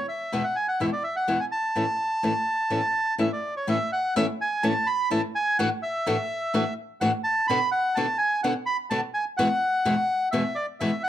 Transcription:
0.08 E5
0.32 E2 B2 E3 G#3 B3 E4
0.44 F#5
0.56 G#5
0.68 F#5
0.80 E2 B2 E3 G#3 B3 E4 E5
0.93 D5
1.04 E5
1.16 F#5
1.28 E2 B2 E3 G#3 B3 E4
1.40 G#5
1.52 A5
1.75 A2 E3 A3 C#4 E4
2.23 A2 E3 A3 C#4 E4
2.70 A2 E3 A3 C#4 E4
3.18 A2 E3 A3 C#4 E4 E5
3.33 D5
3.57 C#5
3.67 A2 E3 A3 C#4 E4 E5
3.93 F#5
4.16 A2 E3 A3 C#4 E4 E5
4.41 G#5
4.63 A2 E3 A3 C#4 E4 A5
4.87 B5
5.10 A2 E3 A3 C#4 E4 A5
5.35 G#5
5.59 A2 E3 A3 D4 F#4 F#5
5.83 E5
6.06 A2 E3 A3 D4 F#4
6.54 A2 E3 A3 D4 F#4
7.01 A2 E3 A3 D4 F#4 F#5
7.24 A5
7.47 B2 D3 B3 D4 F#4 B5
7.72 F#5
7.95 B2 D3 B3 D4 F#4 A5
8.18 G#5
8.43 B2 D3 B3 D4 F#4 F#5
8.66 B5
8.90 B2 D3 B3 D4 F#4 A5
9.14 G#5
9.37 E2 B2 E3 G#3 B3 F#4 F#5
9.85 E2 B2 E3 G#3 B3 F#4
10.31 E2 B2 E3 G#3 B3 F#4 E5
10.55 D5
10.80 E2 B2 E3 G#3 B3 F#4 E5
11.03 F#5

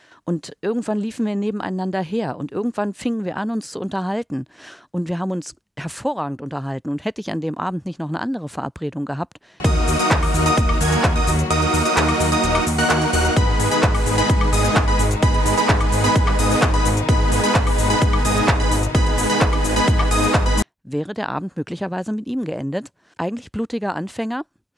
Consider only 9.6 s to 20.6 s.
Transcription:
Already playing: F#4
9.64 D#2 D#3 F#3 A#3 D#4 F#4 A#4 D#5 D#6, kick, closed hi-hat, shaker
9.88 D#2, open hi-hat, shaker
9.99 A#3 D#4 F#4 A#4 D#5 D#6, closed hi-hat, shaker
10.11 D#2, kick, clap, closed hi-hat, shaker
10.23 open hi-hat, high woodblock
10.34 D#2, open hi-hat, shaker
10.46 A#3 D#4 F#4 A#4 D#5 D#6, closed hi-hat, shaker
10.57 D#1, kick, closed hi-hat, shaker
10.69 high woodblock
10.81 D#2 A#3 D#4 F#4 A#4 G#5 G#6, open hi-hat, shaker
10.92 closed hi-hat, shaker
11.04 D#2, kick, clap, closed hi-hat, shaker
11.16 A#3 D#4 F#4 A#4 D#5 D#6
11.27 D#2, open hi-hat, shaker
11.39 closed hi-hat, shaker
11.50 D#2 A#3 D#4 F#4 A#4 D#5 D#6, closed hi-hat, shaker
11.62 closed hi-hat
11.74 D#2, open hi-hat, shaker
11.85 A#3 D#4 F#4 A#4 D#5 D#6, closed hi-hat, shaker
11.97 D#2, clap, closed hi-hat, shaker
12.09 closed hi-hat, high woodblock
12.20 D#2, open hi-hat, shaker
12.32 A#3 D#4 F#4 A#4 D#5 D#6, closed hi-hat, shaker
12.43 D#1, closed hi-hat, shaker
12.55 clap, closed hi-hat, high woodblock
12.67 D#2, open hi-hat, shaker
12.78 A#3 D#4 F#4 A#4 F#5 F#6, open hi-hat, shaker
12.90 D#2, clap, closed hi-hat, shaker
13.02 closed hi-hat
13.13 D#1 A#3 D#4 F#4 A#4 F#5 F#6, open hi-hat, shaker
13.25 closed hi-hat, shaker
13.36 G#1 B2 G#3 B3 D#4 G#4 B4 B5, kick, closed hi-hat, shaker
13.60 G#1, open hi-hat, shaker
13.71 G#3 B3 D#4 G#4 B4 B5, closed hi-hat, shaker
13.83 G#1, kick, clap, closed hi-hat, shaker
13.95 open hi-hat, high woodblock
14.06 G#1, open hi-hat, shaker
14.18 G#3 B3 D#4 G#4 B4 B5, closed hi-hat, shaker
14.29 G#2, kick, closed hi-hat, shaker
14.41 high woodblock
14.53 G#1 G#3 B3 D#4 G#4 D#5 D#6, open hi-hat, shaker
14.64 closed hi-hat, shaker
14.76 G#1, kick, clap, closed hi-hat, shaker
14.88 G#3 B3 D#4 G#4 B4 B5
14.99 G#1, open hi-hat, shaker
15.11 closed hi-hat, shaker
15.22 G#1 G#3 B3 D#4 G#4 B4 B5, kick, closed hi-hat, shaker
15.34 closed hi-hat
15.46 G#1, open hi-hat, shaker
15.57 G#3 B3 D#4 G#4 B4 B5, closed hi-hat, shaker
15.69 G#1, kick, clap, closed hi-hat, shaker
15.81 closed hi-hat, high woodblock
15.92 G#1, open hi-hat, shaker
16.04 G#3 B3 D#4 G#4 B4 B5, closed hi-hat, shaker
16.16 G#2, kick, closed hi-hat, shaker
16.27 clap, high woodblock
16.39 G#1 G#3 B3 D#4 G#4 D#5 D#6, open hi-hat, shaker
16.50 open hi-hat, shaker
16.62 G#1, kick, clap, closed hi-hat, shaker
16.74 G#3 B3 D#4 G#4 B4 B5, closed hi-hat
16.85 G#1, open hi-hat, shaker
16.97 closed hi-hat, shaker
17.09 G#1 G#3 B3 D#4 G#4 B4 B5, kick, closed hi-hat, shaker
17.32 G#1, open hi-hat, shaker
17.43 G#3 B3 D#4 G#4 B4 B5, closed hi-hat, shaker
17.55 G#1, kick, clap, closed hi-hat, shaker
17.67 open hi-hat, high woodblock
17.78 G#1, open hi-hat, shaker
17.90 G#3 B3 D#4 G#4 B4 B5, closed hi-hat, shaker
18.02 G#2, kick, closed hi-hat, shaker
18.13 high woodblock
18.25 G#1 G#3 B3 D#4 G#4 D#5 D#6, open hi-hat, shaker
18.37 closed hi-hat, shaker
18.48 G#1, kick, clap, closed hi-hat, shaker
18.60 G#3 B3 D#4 G#4 B4 B5
18.71 G#1, open hi-hat, shaker
18.83 closed hi-hat, shaker
18.95 G#1 G#3 B3 D#4 G#4 B4 B5, kick, closed hi-hat, shaker
19.06 closed hi-hat
19.18 G#1, open hi-hat, shaker
19.30 G#3 B3 D#4 G#4 B4 B5, closed hi-hat, shaker
19.41 G#1, kick, clap, closed hi-hat, shaker
19.53 closed hi-hat, high woodblock
19.64 G#1, open hi-hat, shaker
19.76 G#3 B3 D#4 G#4 B4 B5, closed hi-hat, shaker
19.88 G#2, kick, closed hi-hat, shaker
19.99 clap, high woodblock
20.11 G#1 G#3 B3 D#4 G#4 D#5 D#6, open hi-hat, shaker
20.23 open hi-hat, shaker
20.34 G#1, kick, clap, closed hi-hat, shaker
20.46 G#3 B3 D#4 G#4 B4 B5, closed hi-hat
20.57 G#2, open hi-hat, shaker

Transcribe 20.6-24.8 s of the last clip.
wäre der Abend möglicherweise mit ihm geendet. Eigentlich blutiger Anfänger,